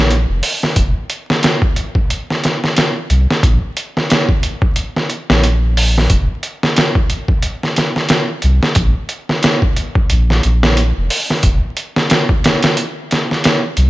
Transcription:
Already playing: sub bass A#1
0.10 closed hi-hat
0.29 sub bass F1
0.43 open hi-hat
0.63 snare
0.76 sub bass F1, kick, closed hi-hat
1.10 closed hi-hat
1.30 snare
1.43 snare, closed hi-hat
1.62 kick
1.76 closed hi-hat
1.95 kick
2.10 closed hi-hat
2.30 snare
2.44 snare, closed hi-hat
2.64 snare
2.77 snare, closed hi-hat
3.10 sub bass C2, closed hi-hat
3.31 snare
3.43 sub bass A#1, kick, closed hi-hat
3.77 closed hi-hat
3.97 snare
4.10 snare, closed hi-hat
4.29 kick
4.43 closed hi-hat
4.62 kick
4.76 closed hi-hat
4.97 snare
5.10 closed hi-hat
5.30 sub bass A#1, snare
5.44 closed hi-hat
5.77 open hi-hat
5.98 snare
6.10 sub bass F1, kick, closed hi-hat
6.43 closed hi-hat
6.63 snare
6.77 snare, closed hi-hat
6.95 kick
7.10 closed hi-hat
7.28 kick
7.42 closed hi-hat
7.63 snare
7.76 snare, closed hi-hat
7.96 snare
8.09 snare, closed hi-hat
8.42 sub bass C2, closed hi-hat
8.63 snare
8.75 sub bass A#1, kick, closed hi-hat
9.09 closed hi-hat
9.29 snare
9.43 snare, closed hi-hat
9.62 kick
9.76 closed hi-hat
9.95 kick
10.10 sub bass A#1, closed hi-hat
10.30 snare
10.43 sub bass A#1, closed hi-hat
10.63 snare
10.77 closed hi-hat
10.97 sub bass F1
11.10 open hi-hat
11.30 snare
11.43 sub bass F1, kick, closed hi-hat
11.77 closed hi-hat
11.96 snare
12.10 snare, closed hi-hat
12.29 kick
12.44 snare, closed hi-hat
12.63 snare, closed hi-hat
12.77 closed hi-hat
13.11 snare, closed hi-hat
13.31 snare
13.44 snare, closed hi-hat
13.77 sub bass C2, closed hi-hat

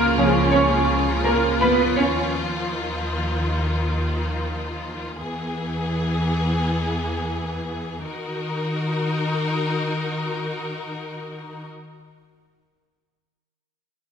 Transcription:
Already playing: string section C#2 C#3 F3 F4, grand piano A#3 C#4 A#4 C#5
0.18 grand piano C#3 F3 C#4
0.52 grand piano C#4 C#5
1.24 grand piano A#3 A#4
1.61 grand piano B3 B4
1.96 string section D#2 D#3, grand piano C#4 C#5
5.18 string section E2 E3 B3 G#4
8.05 string section D#3 D#4 F#4 A#4

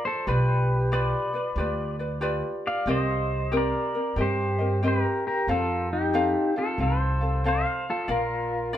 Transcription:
Already playing: ukulele F4 D5 F5
0.05 pedal steel guitar A4 C5
0.27 upright bass B1, ukulele F4 G4 B4 D5, pedal steel guitar G4 B4
0.92 ukulele F4 G4 B4 D5, pedal steel guitar B4 D5
1.34 ukulele F4 B4 D5
1.56 upright bass D2, ukulele F4 G4 B4 D5
1.99 ukulele F4 B4 D5
2.21 ukulele F4 G4 B4 D5
2.67 pedal steel guitar D5 F5
2.86 upright bass C2, ukulele C4 G4 A#4 D#5
2.91 pedal steel guitar C5 D#5
3.52 ukulele C4 G4 A#4
3.57 pedal steel guitar A#4 D5
3.95 ukulele C4 A#4
4.16 upright bass G2, ukulele C4 G4 A#4 D#5
4.21 pedal steel guitar G4 C5
4.59 ukulele C4 A#4 D#5
4.83 ukulele C4 G4 A#4 D#5
4.87 pedal steel guitar G4 A#4
5.27 pedal steel guitar G4 A#4
5.47 upright bass F2, ukulele C4 A4 C5 F5, pedal steel guitar F4 A4
5.93 pedal steel guitar D#4 G4
6.13 ukulele C4 A4 C5 F5
6.56 ukulele C4 A4 F5, pedal steel guitar F4 A4
6.78 upright bass C2, ukulele C4 A4 C5 F5
6.83 pedal steel guitar A4 C5
7.21 ukulele C4 A4 F5
7.44 ukulele C4 A4 C5 F5
7.48 pedal steel guitar C5 F5
7.90 pedal steel guitar F4 A4
8.08 upright bass A#1, ukulele F4 A#4 D5 F5, pedal steel guitar F4 A#4
8.73 ukulele F4 D5

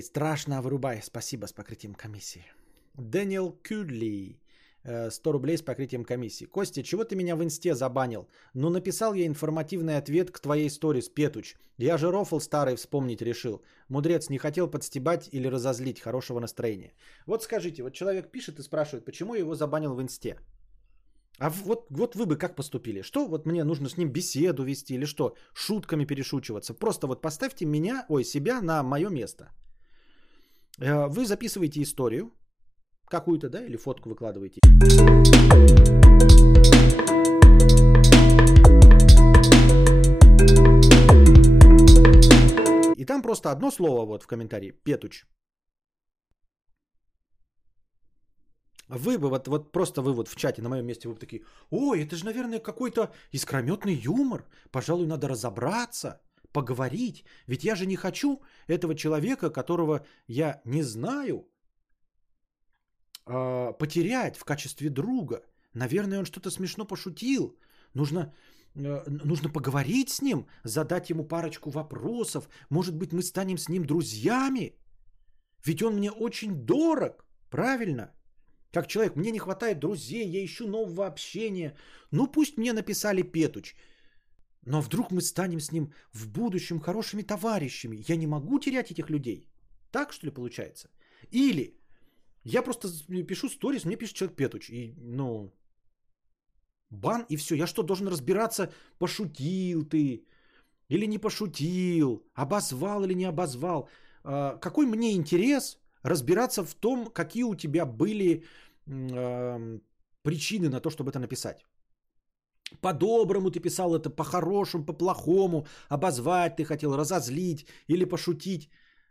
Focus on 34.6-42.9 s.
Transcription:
34.63 808-style bass E1, kick, closed hi-hat
34.81 kalimba G4, closed hi-hat
34.85 closed hi-hat
34.90 kalimba G4, closed hi-hat, tambourine
34.94 closed hi-hat
34.98 felt piano E4, kalimba A4, closed hi-hat
35.07 cross-stick
35.25 tambourine
35.33 snare, closed hi-hat
35.50 808-style bass C#2, felt piano B4, cross-stick, closed hi-hat
35.68 808-style bass E1, closed hi-hat
35.77 kick
35.86 closed hi-hat
36.03 808-style bass E1, felt piano E4, kick, cross-stick, closed hi-hat
36.20 kalimba B4, closed hi-hat
36.29 kick, tambourine
36.38 closed hi-hat
36.55 felt piano B4, kick
36.64 tambourine
36.72 snare, closed hi-hat
36.90 closed hi-hat
36.99 cross-stick
37.07 felt piano E4, closed hi-hat
37.25 closed hi-hat
37.42 808-style bass E1, kick, cross-stick, closed hi-hat
37.60 felt piano B4, closed hi-hat
37.69 tambourine
37.77 closed hi-hat
37.95 cross-stick
38.04 tambourine
38.12 felt piano E4, snare, closed hi-hat
38.30 closed hi-hat
38.39 cross-stick
38.47 808-style bass F#1, closed hi-hat
38.56 kick
38.64 808-style bass A1, felt piano B4, closed hi-hat
38.82 808-style bass E1, kick, closed hi-hat
38.91 cross-stick
39.00 closed hi-hat
39.09 kick, tambourine
39.17 felt piano E4, closed hi-hat
39.34 kick, cross-stick, closed hi-hat
39.43 tambourine
39.52 snare, closed hi-hat
39.69 808-style bass F#1, felt piano B4, closed hi-hat
39.87 cross-stick, closed hi-hat
40.04 closed hi-hat
40.21 808-style bass E1, kick, closed hi-hat
40.39 kalimba G4, closed hi-hat
40.48 kalimba G4, tambourine
40.56 felt piano E4, closed hi-hat
40.65 cross-stick
40.83 tambourine
40.91 felt piano B4, snare, closed hi-hat
41.09 808-style bass C#2, cross-stick, closed hi-hat
41.26 808-style bass E1, kalimba E4, closed hi-hat
41.35 kick
41.44 closed hi-hat
41.61 808-style bass E1, felt piano E4, kick, cross-stick, closed hi-hat
41.70 kalimba E4
41.79 closed hi-hat
41.87 kick, tambourine
41.96 felt piano B4, closed hi-hat
42.05 cross-stick
42.13 kick
42.22 tambourine
42.31 snare, closed hi-hat
42.48 closed hi-hat
42.57 kalimba A4, cross-stick
42.65 felt piano E4, closed hi-hat
42.83 closed hi-hat

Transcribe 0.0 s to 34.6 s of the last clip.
Страшно вырубай. Спасибо с покрытием комиссии. Дэниел Кюдли 100 рублей с покрытием комиссии. Костя, чего ты меня в инсте забанил? Ну, написал я информативный ответ к твоей сторис, Петуч. Я же рофл старый вспомнить решил. Мудрец, не хотел подстебать или разозлить хорошего настроения. Вот скажите, вот человек пишет и спрашивает, почему я его забанил в инсте? А вот, вот вы бы как поступили? Что вот мне нужно с ним беседу вести или что? Шутками перешучиваться? Просто вот поставьте меня, ой, себя на мое место. Э, вы записываете историю, какую-то, да, или фотку выкладываете.